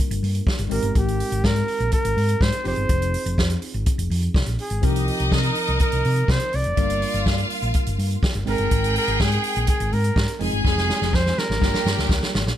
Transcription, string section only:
4.83 D#4 D#5
6.77 F4 F5
8.48 G#4 G5
10.40 G#4 G#5
11.61 G4 G5

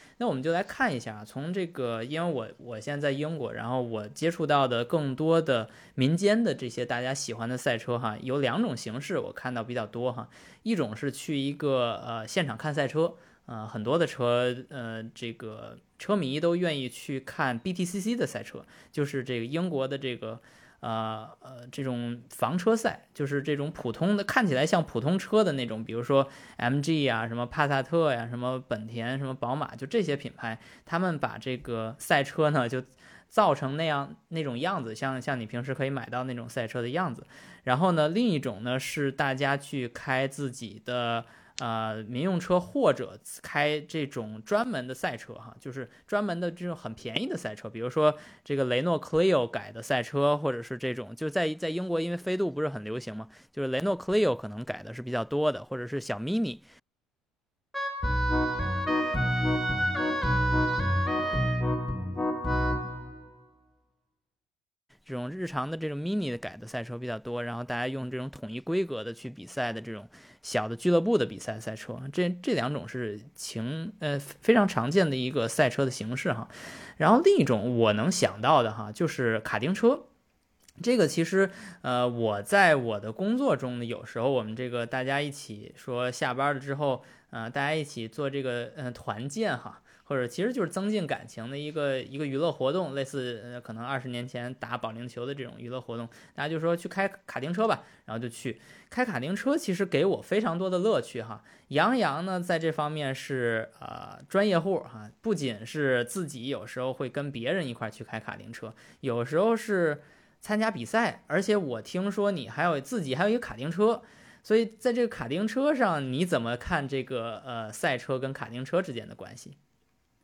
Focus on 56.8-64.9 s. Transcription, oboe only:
57.75 C#5
58.04 B4
58.60 C#5
58.87 D#5
59.16 F#5
59.96 C#5
60.23 B4
60.80 C#5
61.08 D#5
62.46 B4

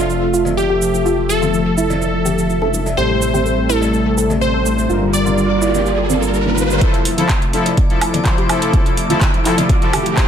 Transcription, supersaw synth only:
Already playing: F3 A4 E5
2.97 A2 G3 C4 A4
4.89 G2 G3 F4 A#4
6.81 F3 E4 A4
7.18 F3 E4 A4
7.53 F3 E4 A4
7.90 F3 E4 A4
8.25 F3 E4 C5
8.49 F3 E4 A4
8.73 F3 E4 A4
9.10 F3 E4 A4
9.45 F3 E4 A4
9.82 F3 E4 A4
10.17 F3 E4 C5

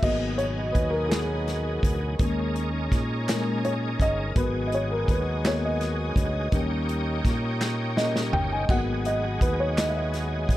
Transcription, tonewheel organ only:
0.02 B2 F#3 D#4 G#4
2.20 G#3 C#4 D#4 G#4
2.27 A#4
4.36 G#3 D#4 F#4 G#4
6.52 A#3 D#4 G4 C#5
8.69 G#3 D#4 F#4 G#4

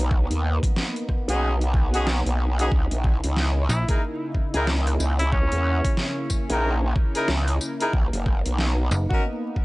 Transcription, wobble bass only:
Already playing: B1
0.30 D#2
1.28 B1
2.26 B1
2.72 C#2
2.91 A#1
3.24 C#2
4.54 C#2
5.00 C#2
5.52 E2
6.50 A#1
7.29 C#2
7.93 B1
8.13 F#1
8.46 B1

